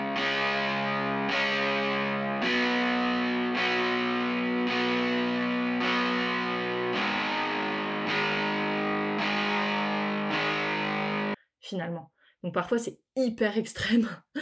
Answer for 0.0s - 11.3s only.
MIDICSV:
0, 0, Header, 1, 2, 480
1, 0, Start_track
1, 0, Tempo, 563380
1, 148, Time_signature, 4, 2, 24, 8
1, 9666, End_track
2, 0, Start_track
2, 0, Title_t, "Overdriven electric guitar"
2, 0, Program_c, 0, 29
2, 0, Note_on_c, 0, 49, 50
2, 0, Note_on_c, 0, 56, 52
2, 0, Note_on_c, 0, 61, 51
2, 125, Note_off_c, 0, 49, 0
2, 132, Note_off_c, 0, 56, 0
2, 135, Note_on_c, 0, 49, 61
2, 139, Note_off_c, 0, 61, 0
2, 151, Note_on_c, 0, 56, 60
2, 163, Note_on_c, 0, 61, 66
2, 1086, Note_off_c, 0, 49, 0
2, 1097, Note_on_c, 0, 49, 49
2, 1098, Note_off_c, 0, 56, 0
2, 1104, Note_off_c, 0, 61, 0
2, 1116, Note_on_c, 0, 56, 54
2, 1127, Note_on_c, 0, 61, 58
2, 2051, Note_off_c, 0, 49, 0
2, 2059, Note_on_c, 0, 47, 58
2, 2061, Note_off_c, 0, 56, 0
2, 2066, Note_off_c, 0, 61, 0
2, 2076, Note_on_c, 0, 54, 61
2, 2091, Note_on_c, 0, 59, 69
2, 3020, Note_off_c, 0, 47, 0
2, 3024, Note_on_c, 0, 47, 47
2, 3038, Note_off_c, 0, 54, 0
2, 3042, Note_on_c, 0, 54, 54
2, 3050, Note_off_c, 0, 59, 0
2, 3054, Note_on_c, 0, 59, 58
2, 3977, Note_off_c, 0, 47, 0
2, 3988, Note_on_c, 0, 47, 61
2, 4002, Note_off_c, 0, 54, 0
2, 4005, Note_on_c, 0, 54, 62
2, 4012, Note_off_c, 0, 59, 0
2, 4015, Note_on_c, 0, 59, 62
2, 4935, Note_off_c, 0, 47, 0
2, 4945, Note_on_c, 0, 47, 55
2, 4961, Note_off_c, 0, 54, 0
2, 4964, Note_on_c, 0, 54, 63
2, 4974, Note_off_c, 0, 59, 0
2, 4977, Note_on_c, 0, 59, 54
2, 5898, Note_off_c, 0, 47, 0
2, 5909, Note_on_c, 0, 44, 62
2, 5926, Note_on_c, 0, 51, 71
2, 5934, Note_off_c, 0, 54, 0
2, 5938, Note_on_c, 0, 56, 69
2, 6865, Note_off_c, 0, 44, 0
2, 6868, Note_off_c, 0, 51, 0
2, 6869, Note_on_c, 0, 44, 55
2, 6886, Note_on_c, 0, 51, 56
2, 6897, Note_off_c, 0, 56, 0
2, 6900, Note_on_c, 0, 56, 61
2, 7819, Note_off_c, 0, 44, 0
2, 7827, Note_off_c, 0, 51, 0
2, 7830, Note_on_c, 0, 44, 69
2, 7846, Note_on_c, 0, 51, 71
2, 7855, Note_off_c, 0, 56, 0
2, 7858, Note_on_c, 0, 56, 72
2, 7959, Note_off_c, 0, 59, 0
2, 8774, Note_off_c, 0, 44, 0
2, 8784, Note_on_c, 0, 44, 54
2, 8786, Note_off_c, 0, 51, 0
2, 8792, Note_off_c, 0, 56, 0
2, 8801, Note_on_c, 0, 51, 61
2, 8814, Note_on_c, 0, 56, 59
2, 9666, Note_off_c, 0, 44, 0
2, 9666, Note_off_c, 0, 51, 0
2, 9666, Note_off_c, 0, 56, 0
2, 9666, End_track
0, 0, End_of_file